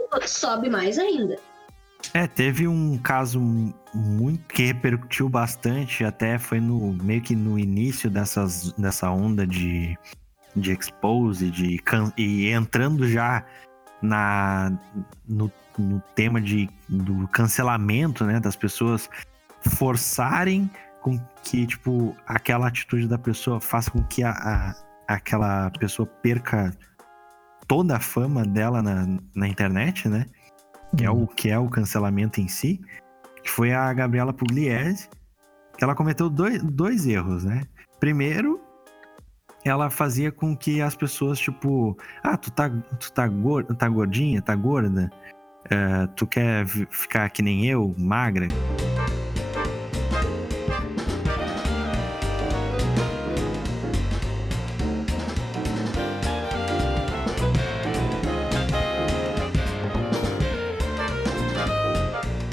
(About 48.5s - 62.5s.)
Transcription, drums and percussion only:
48.50 kick
48.78 kick, hi-hat pedal, ride
48.96 ride
49.07 kick, ride
49.36 kick, hi-hat pedal, ride
49.53 ride
49.65 kick, ride
49.93 kick, hi-hat pedal, ride
50.11 snare, ride
50.22 kick, ride
50.50 kick, hi-hat pedal, ride
50.68 kick
50.97 snare
51.08 snare, hi-hat pedal
51.25 kick, crash
51.37 kick
51.46 snare
51.56 snare
51.65 kick, hi-hat pedal, ride
51.93 kick, ride
52.22 kick, hi-hat pedal, ride
52.39 ride
52.50 kick, ride
52.79 kick, hi-hat pedal, ride
52.96 snare, ride
53.36 kick, hi-hat pedal, ride
53.54 ride
53.65 kick, ride
53.93 kick, hi-hat pedal, ride
54.11 snare, ride
54.22 kick, ride
54.51 kick, hi-hat pedal, ride
54.68 ride
54.79 kick, ride
55.08 kick, hi-hat pedal, ride
55.18 snare
55.27 snare
55.36 kick, ride
55.54 ride
55.65 kick, hi-hat pedal, ride
55.75 snare
55.85 snare
55.94 kick, ride
56.22 kick, hi-hat pedal, ride
56.51 kick, ride
56.67 ride
56.78 kick, hi-hat pedal
56.96 kick, ride
57.08 kick, ride
57.26 snare
57.37 kick, hi-hat pedal, ride
57.55 kick, crash
57.83 ride
57.94 kick, hi-hat pedal, ride
58.12 ride
58.23 kick, ride
58.51 kick, snare, hi-hat pedal, ride
58.69 kick, ride
58.80 kick
59.08 kick, hi-hat pedal, ride
59.26 ride
59.37 kick, ride
59.54 kick, crash
59.66 hi-hat pedal
59.83 mid tom
59.94 mid tom
60.12 snare
60.23 snare, hi-hat pedal
60.40 kick, crash
60.51 kick
60.80 kick, hi-hat pedal, ride
60.97 ride
61.08 kick, ride
61.25 snare, ride
61.37 hi-hat pedal
61.47 snare
61.55 snare, ride
61.66 kick, ride
61.94 kick, hi-hat pedal, ride
62.23 kick, ride
62.40 ride

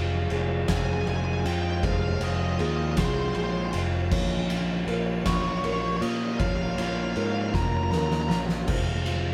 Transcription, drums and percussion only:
0.30 ride
0.68 kick, snare, ride
1.07 ride
1.46 ride
1.83 kick, ride
2.21 ride
2.59 ride
2.97 kick, snare, ride
3.35 ride
3.73 ride
4.11 kick, crash
4.50 ride
4.88 ride
5.26 kick, snare, ride
5.64 ride
6.02 ride
6.40 kick, ride
6.78 ride
7.16 ride
7.54 kick, snare
7.92 snare
8.11 snare
8.30 snare
8.49 snare
8.68 kick, crash
9.06 ride

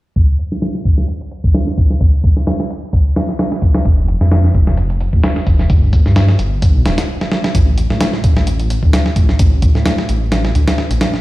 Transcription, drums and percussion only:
0.16 kick, closed hi-hat
0.39 closed hi-hat
0.52 snare
0.62 snare, closed hi-hat
0.75 snare
0.85 kick, closed hi-hat
0.98 snare
1.08 closed hi-hat
1.21 closed hi-hat
1.31 closed hi-hat
1.44 kick
1.54 snare, closed hi-hat
1.67 snare
1.78 kick, closed hi-hat
1.90 snare
2.01 kick, closed hi-hat
2.24 kick, closed hi-hat
2.37 snare
2.47 snare, closed hi-hat
2.60 snare
2.70 closed hi-hat
2.93 kick, closed hi-hat
3.16 snare, closed hi-hat
3.29 snare
3.39 snare, closed hi-hat
3.52 snare
3.62 kick, closed hi-hat
3.75 snare, closed hi-hat
3.85 kick, closed hi-hat
4.08 closed hi-hat
4.21 snare
4.32 snare, closed hi-hat
4.44 snare
4.54 kick, closed hi-hat
4.67 snare
4.77 closed hi-hat
4.90 closed hi-hat
5.00 closed hi-hat
5.13 kick
5.24 snare, closed hi-hat
5.36 snare
5.47 kick, closed hi-hat
5.59 snare
5.70 kick, closed hi-hat
5.93 kick, closed hi-hat
6.06 snare
6.16 snare, closed hi-hat
6.29 snare
6.39 closed hi-hat
6.62 kick, closed hi-hat
6.86 snare, closed hi-hat
6.98 snare, closed hi-hat
7.21 snare
7.32 snare
7.44 snare
7.55 kick, closed hi-hat
7.78 closed hi-hat
7.90 snare
8.01 snare, closed hi-hat
8.13 snare
8.24 kick, closed hi-hat
8.37 snare
8.47 closed hi-hat
8.60 closed hi-hat
8.70 closed hi-hat
8.83 kick
8.93 snare, closed hi-hat
9.06 snare
9.16 kick, closed hi-hat
9.29 snare
9.39 kick, closed hi-hat
9.62 kick, closed hi-hat
9.75 snare
9.86 snare, closed hi-hat
9.98 snare
10.09 closed hi-hat
10.32 snare, closed hi-hat
10.45 snare
10.55 closed hi-hat
10.68 snare, closed hi-hat
10.78 snare
10.91 closed hi-hat
11.01 snare, closed hi-hat
11.14 snare

